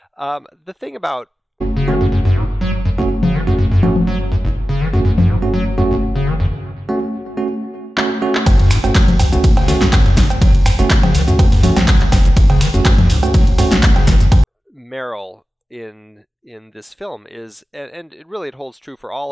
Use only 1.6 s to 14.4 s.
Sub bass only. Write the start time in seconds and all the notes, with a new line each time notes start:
Already playing: F#1
8.46 F#1
8.84 F#1
9.20 C#2
9.81 B1
10.06 F#1
10.41 F#1
10.79 F#1
11.15 C#2
11.77 B1
12.01 F#1
12.37 F#1
12.74 F#1
13.10 C#2
13.72 B1
13.96 F#1
14.32 F#1